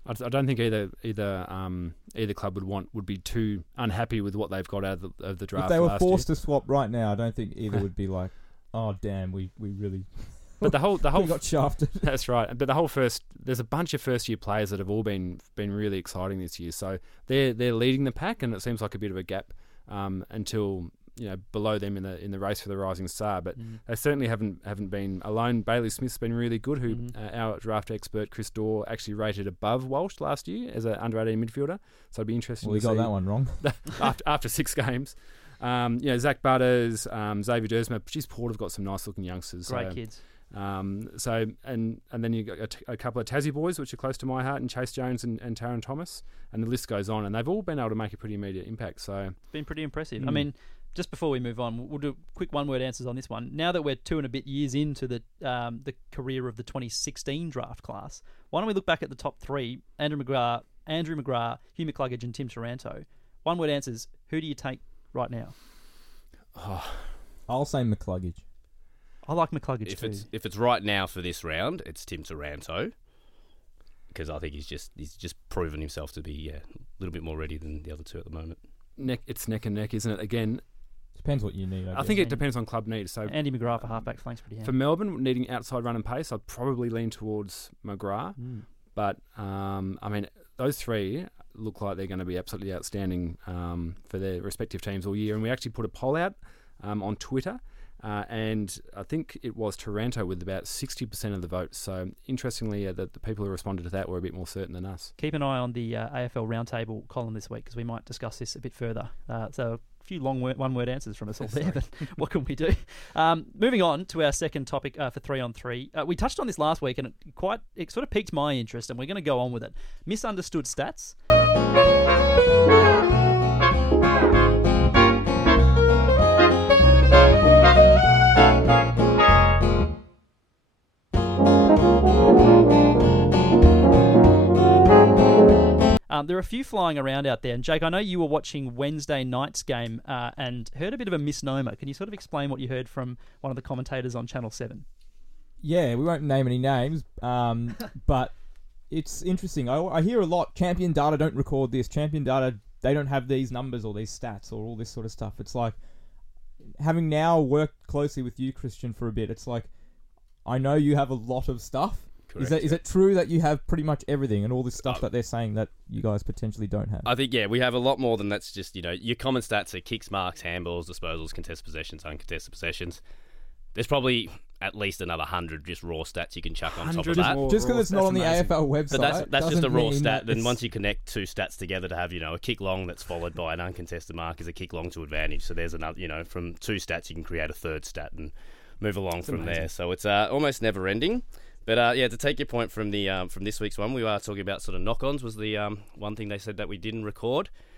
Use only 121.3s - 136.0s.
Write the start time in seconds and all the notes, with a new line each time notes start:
Already playing: A#1 A#2 F3 G#3 C#4 D#5
121.54 A#2 F3 G#3 C#4
121.74 F4 G#4 A#4 C#5
121.84 C#2 A#2 F3 G#3 C#4
122.05 F4 G#4 A#4 C5 C#5
122.16 A#2 F3 G#3 C#4 C#5
122.36 F2 B4
122.47 F#2 E3 A3 C#4
122.66 C#4 E4 F#4 G#4 A4 C#5
122.70 A4
122.79 F#2 E3 A3 C#4 G#4
122.98 F#4, muted upright bass stroke
123.09 B1 B2 D#3 A3 C#4
123.40 B2 D#3 A3 C#4
123.60 F4 G#4 C5 C#5
123.71 C#2 C#3 F3 G#3 C4
123.91 C4 D#4 F4 G#4
124.02 D2 C#3 F3 G#3 C4 F4 G#4 C5 C#5
124.21 C4 D#4 F4 G#4
124.32 G#1 C#3 F3 F4 G#4 C5 C#5
124.36 G#3 C4
124.64 C#3 F3 G#3 C4
124.74 C2
124.84 G#1
124.94 G1 G2 F3 A#3 C#4 F4 G4 A#4 C#5
125.25 G2 F3 A#3 C#4
125.36 A#1
125.45 C#2 A#3 C#4 E4 A#4 C5 C#5
125.56 C2 C3 E3 A#3 C#4
125.76 A#4
125.88 C3 E3 A#3 C#4
126.08 C5
126.17 F2 F3 C4 D#5
126.21 D#4 G#4
126.37 C4 D#4 F4 G#4 C5 D#5
126.49 F3 C4 D#4 G#4
126.68 F#2 C#5
126.80 C2 F3 C4
126.84 D#4 G#4
127.03 C5
127.11 F3 C4 D#4 F4 G#4 C5 C#5 F5
127.30 G2 D#5
127.42 C2 C3 F#3 A#3 D4 D#4 F#4 A#4
127.47 D#4
127.62 F#4 A#4 C5 D#5 F5
127.74 C3 F#3 A#3 D#4 D#5
127.97 F#5
128.03 B1 B2 D#3 A3 C#4
128.35 B2 D#3 A3 C#4 D#4 F#4 A4 B4 C#5 F5
128.65 A#1 A#2 F3 G#3 G#4 A#4 C#5 F5
128.69 C#4
128.97 A#2 F3 G#3 C4 C#4 F4 G#4
129.17 G#4 A#4 C#5 D#5, muted upright bass stroke
129.28 F1 A#2 F3 G#3 C#4
129.61 A#2 F3 G#3 C#4
129.80 D#2
131.14 F#2 F#3 A#3 F4 G#4
131.37 F3 G#3 A#3 C#4
131.45 F#3 A#3 F4 G#4
131.64 F3 G#3 C4, muted upright bass stroke
131.68 D#4
131.76 C#2 F#3 G#3 A#3 F4 G#4
131.80 C#4
132.00 C#3 G#3 A#3 F#4
132.06 F#3 A#3 F4 G#4
132.12 F3 A#3 C#4 G#4
132.26 F#3 G#3 A#3 D4 F4, muted upright bass stroke
132.32 C#3 G#3 A#3 F#4
132.37 A#1 A#2 F#3 G#3 D4
132.42 G#3 A#3 D4 F4
132.62 F3 G#3 A#3 D4
132.70 A#2 F#3 G#3 D4
132.92 D3 F3 G#3 A#3
133.00 F1 A#2 F#3 G#3 D4
133.32 A#2 F#3 G#3 D4
133.51 F#3 A#3 C#4 D#4 F4
133.62 D#2 D#3 F#3 C#4 F4
133.82 F3 F#3 A#3 C#4
133.92 A#2 D#3 F#3 C#4 F4
134.14 F#3 A#3 C#4 D#4 F4
134.24 F#2 D#3 F#3 C#4 F4
134.45 F#3 A#3 C#4 F4
134.55 C#3 D#3 F#3 A#3 C#4 F4 F#4
134.85 G#2 F#3 A3 C4 D#4 G#4
134.90 C4
135.06 F#3 C4 D#4
135.17 G#2 A2 F#3 A3 C4
135.37 F#3 A3 C4 D#4 G#4
135.48 D#2 G#2 F#3 A3 C4
135.78 G#2 F#3 A3 C4
135.89 F#2